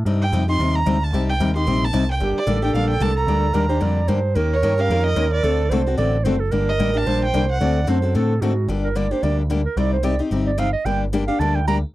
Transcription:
0.05 G2 C3 G3 C4 D#4 G4
0.21 G5
0.32 F2 C3 G3 C4 D#4 G4
0.48 C4 D#4 G4 C6
0.59 D#2 C3 G3 C4 D#4 G4
0.75 A#5
0.86 D2 C3 G3 C4 D#4 G4
1.03 A5
1.13 C2 C3 G3 C4 D#4 G4
1.30 G5
1.40 D#2 C3 G3 C4 D#4 G4
1.56 C4 D#4 G4 C6
1.66 A#1 C3 G3 C4 D#4 G4
1.84 A5
1.93 C2 C3 G3 C4 D#4 G4
2.11 G5
2.20 G1 D3 G3 A#3 D4 G4
2.38 D5
2.47 A1 D3 G3 A#3 D4 G4 A4
2.62 A#3 D4 G4 G5
2.73 A#1 D3 G3 A#3 D4 G4 F5
2.90 G5
3.00 C2 D3 G3 A#3 D4 G4 A5
3.16 A#5
3.27 D2 D3 G3 A#3 D4 G4
3.53 D#2 D3 G3 A#3 D4 G4 A#4
3.69 A#3 D4 G4 C5
3.81 F2 D3 G3 A#3 D4 G4 D5
4.08 G2 D3 G3 A#3 D4 G4 C5
4.35 D#2 D#3 A#3 C#4 G4 A#4
4.53 C#5
4.63 G2 D#3 A#3 C#4 G4 A#4
4.78 C#4 G4 A#4 F5
4.89 F2 D#3 A#3 C#4 G4 A#4
5.06 D#5
5.16 D#2 D#3 A#3 C#4 G4 A#4
5.34 D5
5.43 D2 D3 A3 C4 F#4 A4
5.70 C2 D3 A3 C4 F#4 A4 C5
5.86 C4 F#4 A4
5.97 A1 D3 A3 C4 F#4 A4 D5
6.24 F#1 D3 A3 C4 F#4 A4 C5
6.40 A4
6.51 G1 D3 G3 A#3 D4 G4 A#4
6.69 D#5
6.79 A1 D3 G3 A#3 D4 G4
6.94 A#3 D4 G4 A5
7.06 A#1 D3 G3 A#3 D4 G4 C5
7.25 G5
7.34 C2 D3 G3 A#3 D4 G4
7.52 F#5
7.60 D2 D3 A3 C4 F#4 A4 D5
7.87 F#2 D3 A3 C4 F#4 A4 C5
8.02 C4 F#4 A4
8.15 A2 D3 A3 C4 F#4 A4
8.41 G#2 D3 A3 C4 F#4 A4
8.68 G1 D3 G3 A#3 D4 G4
8.84 A#4
8.95 D3 G3 A#3 D4 G4 D5
9.11 A#3 D4 G4 C5
9.23 D2 D3 G3 A#3 D4 G4 D5
9.50 D3 G3 A#3 D4 G4
9.65 A#4
9.77 C2 C3 G3 C4 D#4 G4 D5
9.92 C5
10.03 C3 G3 C4 D#4 G4 D5
10.19 C4 D#4 G4
10.31 G1 C3 G3 C4 D#4 G4
10.47 D5
10.58 C3 G3 C4 D#4 G4 F5
10.73 D#5
10.85 G1 D3 G3 A#3 D4 G4 G5
11.13 D3 G3 A#3 D4 G4
11.28 A#3 D4 G4 F5
11.39 D2 D3 G3 A#3 D4 G4 A5
11.55 G5
11.67 D3 G3 A#3 D4 G4 A#5

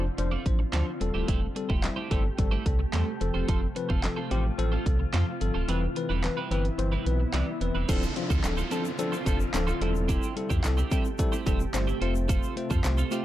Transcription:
Already playing: F1 D3 C4 F4
0.04 muted clean electric guitar stroke
0.18 F1 F3 D4 C5, muted clean electric guitar stroke, closed hi-hat
0.31 C4 F4 A4 D5
0.46 A1 F3 D4 C5, kick, closed hi-hat
0.59 muted clean electric guitar stroke
0.72 D2 F3 C4 D4 F4 A4 C5 D5, snare, clap, closed hi-hat
0.87 muted clean electric guitar stroke
1.00 E1 C3 G3 A3 C4 G4 A4, muted clean electric guitar stroke, closed hi-hat
1.14 D1 A3 E4 G4 C5
1.28 E1 A3 E4 G4 C5, kick, closed hi-hat
1.42 muted clean electric guitar stroke
1.55 G3 C4 A4, muted clean electric guitar stroke, closed hi-hat
1.69 E1 A3 E4 G4 C5, kick
1.83 G3 C4 E4, muted clean electric guitar stroke, snare, clap, closed hi-hat
1.96 A3 E4 G4 C5
2.10 G1 G3 A3 C4 E4 G4 A4 C5, kick, closed hi-hat
2.24 muted clean electric guitar stroke
2.38 G1 G3 C4 A4, muted clean electric guitar stroke, kick, closed hi-hat
2.51 A3 E4 G4 C5
2.65 C2 G3 C4 A4, muted clean electric guitar stroke, kick, closed hi-hat
2.79 muted clean electric guitar stroke
2.93 E2 G3 A3 C4 E4 G4 A4 C5, snare, clap, closed hi-hat
3.06 muted clean electric guitar stroke
3.20 F1 F3 C4 F4 A4, muted clean electric guitar stroke, closed hi-hat
3.34 E1 C4 F4 A4 C5
3.48 F1 C4 F4 A4 C5, kick, closed hi-hat
3.62 muted clean electric guitar stroke
3.75 F3 C4 B4, muted clean electric guitar stroke, closed hi-hat
3.89 F1 C4 F4 A4 C5, kick
4.04 F3 C4 A4, snare, clap, closed hi-hat
4.16 C4 F4 A4 C5
4.30 A1 F3 C4 F4 G4 A4 C5, closed hi-hat
4.44 muted clean electric guitar stroke
4.58 A1 F3 C4 A4, muted clean electric guitar stroke, closed hi-hat
4.72 C4 F4 A4 C5
4.86 C2 F3 C4 A4, muted clean electric guitar stroke, kick, closed hi-hat
4.99 muted clean electric guitar stroke
5.13 F2 F3 C4 F4 A4 C5, snare, clap, closed hi-hat
5.27 muted clean electric guitar stroke
5.41 G1 F3 C4 A4, muted clean electric guitar stroke, closed hi-hat
5.54 D1 C4 F4 A4 C5
5.68 E1 E3 G3 B3 C4 E4 B4, closed hi-hat
5.82 muted clean electric guitar stroke
5.96 E3 C4 B4, muted clean electric guitar stroke, closed hi-hat
6.09 E1 G3 C4 E4 B4
6.23 E3 C4 B4, muted clean electric guitar stroke, snare, clap, closed hi-hat
6.37 G3 C4 E4 B4
6.50 G1 E3 G3 C4 E4 B4, closed hi-hat
6.64 muted clean electric guitar stroke, closed hi-hat
6.78 G1 E3 C4 C5, muted clean electric guitar stroke, closed hi-hat
6.92 G3 C4 E4 B4
7.06 B1 E3 C4 B4, muted clean electric guitar stroke, closed hi-hat
7.20 muted clean electric guitar stroke
7.33 C2 E3 G3 C4 E4 B4 D5, snare, clap, closed hi-hat
7.47 muted clean electric guitar stroke
7.61 E1 E3 C4 B4, muted clean electric guitar stroke, closed hi-hat
7.75 E1 G3 C4 E4 B4
7.88 D1 D3 F3 C4 D4 F4 A4 C5, kick, closed hi-hat, crash, downlifter, shaker
8.03 shaker
8.16 F3 C4 D4 F4, muted clean electric guitar stroke, closed hi-hat
8.30 D2 C4 F4 A4 C5, kick, shaker
8.44 D1 F3 C4 D4 A4, muted clean electric guitar stroke, snare, clap, closed hi-hat, shaker
8.57 C4 F4 A4 C5, shaker
8.71 F3 C4 D4 F4 A4 C5, closed hi-hat, shaker
8.85 muted clean electric guitar stroke, shaker
8.98 F3 C4 D4 A4, muted clean electric guitar stroke, closed hi-hat, shaker
9.12 C4 F4 A4 C5, shaker
9.26 F1 F3 C4 D4 F4 A4 C5, kick, closed hi-hat, shaker
9.40 muted clean electric guitar stroke, shaker
9.53 D1 F3 C4 D4 A4, muted clean electric guitar stroke, snare, clap, closed hi-hat, shaker
9.67 C4 F4 A4 C5, shaker
9.81 E1 C3 G3 A3 C4 E4 G4 A4 C5, closed hi-hat
9.94 muted clean electric guitar stroke, shaker
10.08 C4 E4 G4 C5, kick, closed hi-hat, shaker
10.23 shaker
10.36 G3 C4 E4 A4, muted clean electric guitar stroke, closed hi-hat
10.49 E2 C4 E4 G4 C5, kick, shaker
10.64 C2 G3 C4 E4 A4, muted clean electric guitar stroke, snare, clap, closed hi-hat, shaker
10.77 C4 E4 G4 C5, shaker
10.91 G3 C4 E4 G4 A4 C5, kick, closed hi-hat, shaker
11.05 muted clean electric guitar stroke, shaker
11.18 G3 C4 E4 A4, muted clean electric guitar stroke, kick, closed hi-hat, shaker
11.32 C4 E4 G4 C5, shaker
11.46 E1 G3 C4 E4 G4 A4 C5, kick, closed hi-hat, shaker
11.60 muted clean electric guitar stroke, shaker
11.74 G1 G3 C4 E4 C5, muted clean electric guitar stroke, snare, clap, closed hi-hat, shaker
11.87 C4 E4 G4 C5, shaker
12.01 F1 A3 C4 F4 A4 C5, closed hi-hat
12.15 muted clean electric guitar stroke, shaker
12.28 C4 F4 A4 C5, kick, closed hi-hat, shaker
12.43 shaker
12.56 A3 C4 F4 C5, muted clean electric guitar stroke, closed hi-hat
12.70 F2 C4 F4 A4 C5, kick, shaker
12.84 C2 A3 C4 F4 C5, muted clean electric guitar stroke, snare, clap, closed hi-hat, shaker
12.97 C4 F4 A4 C5, shaker
13.11 A3 C4 F4 G4 A4 C5, closed hi-hat, shaker

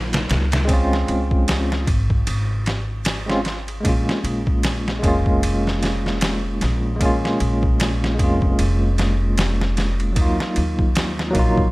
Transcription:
Already playing: A#1 F#3 A#3 D#4 F4
0.13 snare, ride
0.29 C#2, snare, ride
0.52 snare, ride
0.65 G#3 C4, ride
0.69 C#4, kick
0.73 F4
0.93 snare
1.08 C#2, ride
1.31 kick
1.48 snare, ride
1.72 snare
1.87 G#1, kick, ride
2.10 kick
2.27 G#1, ride
2.66 snare, ride
3.05 snare, ride
3.26 G#3 C4 C#4, snare
3.31 F4
3.45 snare, ride
3.68 ride
3.80 G#3 A#3
3.85 A#1 C#4, kick, ride
3.89 F4
4.09 snare
4.24 A#1, ride
4.47 kick
4.63 snare, ride
4.88 snare
4.99 G#3 A#3
5.03 F1 C#4, kick, ride
5.08 F4
5.26 kick
5.43 ride
5.67 snare
5.83 snare, ride
6.06 snare
6.21 snare, ride
6.61 A#1, snare, ride
6.96 G#3 A#3
7.01 C#4, kick, ride
7.05 F4
7.25 snare
7.40 A#1, ride
7.63 kick
7.80 snare, ride
8.04 snare
8.15 G#3 A#3
8.19 F1 C#4, kick, ride
8.24 F4
8.42 kick
8.59 F1, ride
8.98 snare, ride
9.38 snare, ride
9.61 snare
9.77 snare, ride
10.00 ride
10.12 F#3 A#3, kick, ride
10.17 D#2 D#4
10.21 F4
10.40 snare
10.56 D#2, ride
10.79 kick
10.95 snare, ride
11.19 snare
11.30 F#3 A#3
11.35 A#1 D#4, kick, ride
11.39 F4
11.57 kick

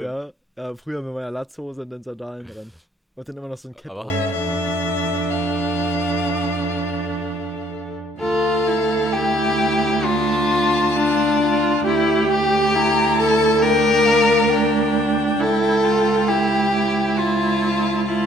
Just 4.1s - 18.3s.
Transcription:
Already playing: G2 C#4 A4 E5
4.32 F2 D4 A4 E5
5.30 F5
8.19 D2 F4 A4 F5
8.67 E4
9.13 G4 G5
10.04 D4 F4 A5
10.96 D4 F4
11.41 F4
11.85 D2 E4 G4 G5
12.31 G4
12.75 E4 A#5
13.19 A4 A5
13.62 D4 A#4 G5
14.05 F5
14.49 D4 G5
15.39 C#2 E4 A4
15.84 F4
16.28 E4 G4
16.74 E4
17.18 F4 A5
18.08 E4 F4 A5

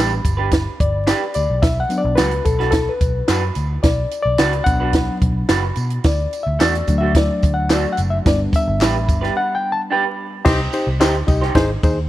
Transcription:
Already playing: A1 G3 B3 D4 G4 B4
0.25 G1, kick, closed hi-hat, tambourine
0.37 D4 G4 B4
0.51 kick, snare, closed hi-hat, tambourine
0.80 G1 D5, kick, closed hi-hat
1.07 D4 G4 B4, snare, clap, closed hi-hat, tambourine
1.34 D2 D5, closed hi-hat, tambourine
1.50 B1
1.62 B1 E5, kick, snare, closed hi-hat, tambourine
1.80 F#5
1.89 F#3 B3 D4, closed hi-hat, tambourine
1.98 D5
2.05 B1
2.15 C#2 D4 F#4 B4, snare, clap, closed hi-hat, tambourine
2.31 closed hi-hat
2.45 B1 A4, kick, closed hi-hat, tambourine
2.59 D4 F#4 B4, snare
2.71 A4, kick, snare, closed hi-hat
2.89 B4
3.01 B1, kick, closed hi-hat, tambourine
3.28 F#2 D4 F#4 B4, snare, clap, closed hi-hat, tambourine
3.55 D2, closed hi-hat, tambourine
3.83 B1 D5, kick, snare, closed hi-hat, tambourine
4.11 closed hi-hat, tambourine
4.22 B1 D5
4.38 C#2 D4 F#4 B4, snare, clap, closed hi-hat, tambourine
4.53 closed hi-hat
4.64 B1 F#3 B3 D4 F#5, kick, closed hi-hat, tambourine
4.80 D4 F#4 B4
4.93 kick, snare, closed hi-hat
5.22 B1, kick, closed hi-hat
5.49 F#1 D4 F#4 B4, snare, clap, closed hi-hat, tambourine
5.76 B2, closed hi-hat, tambourine
5.90 closed hi-hat
6.04 D2 D5, kick, snare, closed hi-hat, tambourine
6.33 closed hi-hat, tambourine
6.43 D2 E5
6.59 E2 A3 D4 F#4 D5, snare, clap, closed hi-hat, tambourine
6.75 closed hi-hat
6.87 D2 F#3 A3 D4, kick, closed hi-hat, tambourine
6.98 D4 F#4 E5
7.02 A3
7.15 D5, kick, snare, closed hi-hat
7.43 D2, kick, closed hi-hat, tambourine
7.54 F#5
7.70 A3 D4 F#4 D5, snare, clap, closed hi-hat, tambourine
7.92 F#5
7.97 F#1, closed hi-hat, tambourine
8.10 E5
8.25 G1 G3 B3 D4 D5, kick, snare, closed hi-hat, tambourine
8.53 E5, kick, closed hi-hat, tambourine
8.67 G1
8.81 A1 D4 G4 B4, snare, clap, closed hi-hat, tambourine
9.09 G1, kick, closed hi-hat, tambourine
9.21 D4 G4 B4, snare
9.37 F#5
9.55 G5
9.72 A5
9.90 D4 G4 B4 G5
10.45 C2 C4 D#4 G4 C5, kick, snare, crash, tambourine
10.73 D#4 G4 C5, ride, tambourine
10.87 C2
11.00 D2 D#4 G4 C5, snare, clap, ride, tambourine
11.15 ride
11.27 C2 D#4 G4 D#5, kick, ride, tambourine
11.41 D#4 G4 C5, snare
11.55 G#1 D#4 G#4 C5, kick, snare, ride
11.83 D#2 D#4 G#4 C5, kick, ride, tambourine

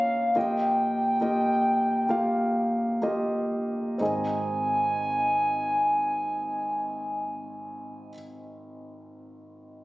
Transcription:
Already playing: A#1 A#2 A#3 C#4 F4 C#5 D#5 F5
0.35 A#1 A#2 A#3 F4 G4 D#5 G5
1.21 A#3 F4 G4 D#5
2.09 A#3 F4 G4 F5
3.02 A#3 F4 G4 D#5
3.98 G#1 C4 D#4 G#4 G#5
4.03 D#5

